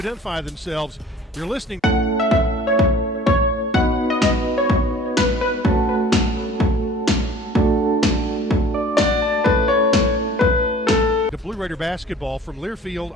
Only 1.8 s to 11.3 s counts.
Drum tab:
SD |--------|--o---o-|--o---o-|--o---o-|
BD |o-o-o-o-|o-o-o-o-|o-o-o-o-|o-o-o-o-|

SD |--o---o-|
BD |o-o-o-o-|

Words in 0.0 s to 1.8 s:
identify themselves. You're listening